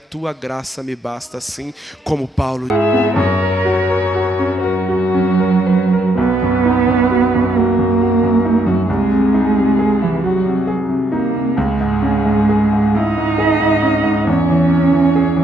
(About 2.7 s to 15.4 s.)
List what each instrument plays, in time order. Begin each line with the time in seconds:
Already playing: grand piano G#2 G#4, cello G#4
2.70 grand piano E4
2.75 violin E5
2.93 grand piano B3
3.16 grand piano F#2, cello A#4, violin C#5
3.42 grand piano A#4
3.65 grand piano F#4
3.89 grand piano A#4
4.15 grand piano F#4
4.39 grand piano C#4
4.62 cello F#3, violin F#4, grand piano A#4
4.89 grand piano F#4
5.14 grand piano C#4
5.40 grand piano A#4
5.66 grand piano B4
5.93 grand piano A#4
6.17 grand piano B1, cello B3, violin B4
6.42 grand piano F#2
6.65 grand piano D#4
6.88 grand piano F#2
7.11 grand piano F#4
7.35 grand piano F#2
7.55 cello A#3, grand piano F#4, violin A#4
7.79 grand piano F#2
8.01 grand piano F#4
8.23 grand piano F#2
8.45 grand piano D#4
8.66 grand piano F#2, cello F#3, violin F#4
8.88 grand piano C2, cello G#3, violin G#4
9.11 grand piano C3
9.34 grand piano D#4
9.58 grand piano C3
9.79 grand piano G#4
10.01 grand piano C3, cello E3, violin E4
10.22 cello F#3, violin F#4, grand piano F#4
10.45 grand piano C3
10.67 grand piano G#4
10.89 grand piano C3
11.12 cello A#3, grand piano D#4, violin A#4
11.34 grand piano C3
11.56 grand piano C#2, cello G#3, violin G#4
11.81 grand piano G#2
12.02 grand piano C#4
12.25 grand piano G#2
12.49 grand piano G#4
12.73 grand piano G#2
12.95 cello D#4, grand piano E4, violin D#5
13.18 grand piano G#2
13.38 grand piano G#4
13.60 grand piano G#2
13.82 grand piano C#4
14.04 grand piano G#2
14.27 grand piano E2, cello C#4, violin C#5
14.50 grand piano E3
14.70 grand piano C#4
14.92 grand piano E3
15.16 grand piano G#4
15.36 grand piano E3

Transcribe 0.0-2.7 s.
tua graça me basta, assim como Paulo